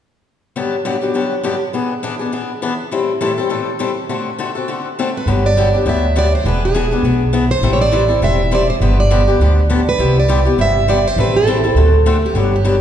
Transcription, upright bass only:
5.26 G1
5.86 D2
6.44 E1
7.03 B1
7.61 A1
8.21 E1
8.80 G1
9.39 D2
9.98 C2
10.57 G1
11.16 A1
11.75 D2
12.34 G1

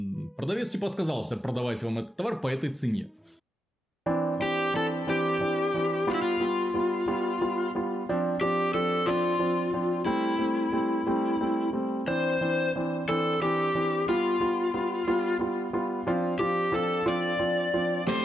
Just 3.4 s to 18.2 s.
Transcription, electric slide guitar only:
4.42 G4
4.76 A4
5.10 G4
6.10 F4
6.14 E4
6.22 F4
8.41 G4
8.74 A4
9.06 F4
10.05 E4
12.08 C5
13.09 A4
13.42 G4
14.09 F4
16.39 G4
16.74 A4
17.08 D5
18.08 C5

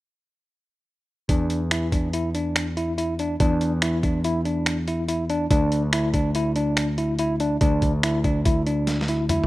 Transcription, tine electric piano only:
1.29 D4
1.71 E4
1.92 D4
2.14 E4
2.35 D4
2.77 E4
2.98 E4
3.20 D4
3.40 D4
3.82 E4
4.04 D4
4.25 E4
4.45 D4
4.88 E4
5.08 E4
5.30 D4
5.51 D4
5.93 E4
6.14 D4
6.36 E4
6.56 D4
6.98 E4
7.19 E4
7.41 D4
7.61 D4
8.03 E4
8.24 D4
8.46 E4
8.67 D4
9.09 E4
9.30 E4

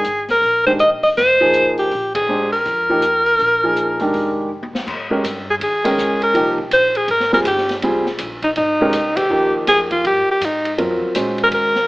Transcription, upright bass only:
0.05 G#1
0.41 A#1
1.03 A1
1.17 F1
1.92 A#1
2.66 F2
3.39 A#1
4.13 F1
4.73 D#2
4.87 G#2
5.24 G2
5.60 D#2
5.97 C#2
6.34 C2
6.71 A#1
7.08 G#1
7.44 G1
7.82 C2
8.20 A#1
8.57 G#1
8.93 C2
9.30 D#2
9.67 F2
10.04 G2
10.27 muted upright bass stroke
10.41 G#2
10.78 F#2
10.90 F2
11.02 C#2
11.15 A#2
11.51 D#2

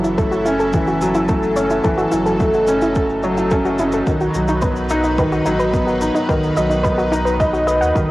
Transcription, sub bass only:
Already playing: F#1
1.85 F#1
2.12 F#1
4.07 B1
4.35 B1
5.46 A1
6.29 B1
6.57 B1
7.82 D#2
7.96 F#1

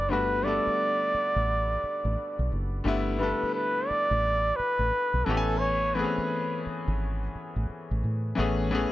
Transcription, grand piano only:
0.09 D3 G3 A3 B3
0.13 F#4
0.43 D3 G3 A3 B3
0.48 A4
2.84 D3 G3 A3 B3
2.88 E4
3.19 D3 G3 A3 B3
3.23 A4
5.26 E3 A3 B3 C#4
5.30 G4
5.37 G#5
5.95 E3 A3 B3 C4
5.99 G#4
6.04 C#4
8.35 E3 A3 B3 C#4
8.40 G#4
8.71 E3 A3 B3 C#4 G#4

